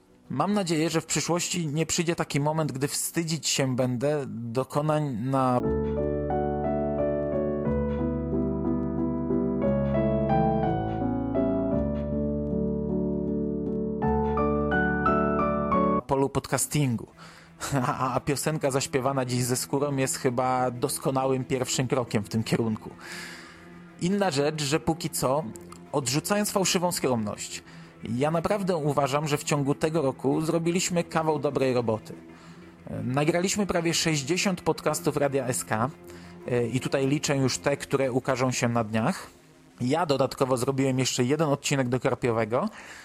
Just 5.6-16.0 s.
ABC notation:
X:1
M:6/8
L:1/8
Q:3/8=59
K:D
V:1 name="Grand piano"
A d f e d c | B4- B z | c e g f2 e | d4- d z |
[Afa] [dd'] [ff'] [ee'] [dd'] [cc'] |]
V:2 name="Grand piano"
D,, [DF] [A,DF] [A,DF] [DF] [A,DF] | D,, [B,E] [G,B,E] [G,B,E] [B,E] [G,B,E] | C,, [A,E] [E,A,E] A,,, [B,C] [G,B,C] | D,, [A,D] [F,A,D] [F,A,D] [A,D] [F,A,D] |
D,, [A,D] [F,A,D] [F,A,D] [A,D] [F,A,D] |]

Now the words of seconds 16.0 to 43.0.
polu podcastingu. A, piosenka zaśpiewana dziś ze skórą jest chyba doskonałym pierwszym krokiem w tym kierunku. Inna rzecz, że póki co, odrzucając fałszywą skromność, ja naprawdę uważam, że w ciągu tego roku zrobiliśmy kawał dobrej roboty. Nagraliśmy prawie 60 podcastów Radia SK e, i tutaj liczę już te, które ukażą się na dniach. Ja dodatkowo zrobiłem jeszcze jeden odcinek do Karpiowego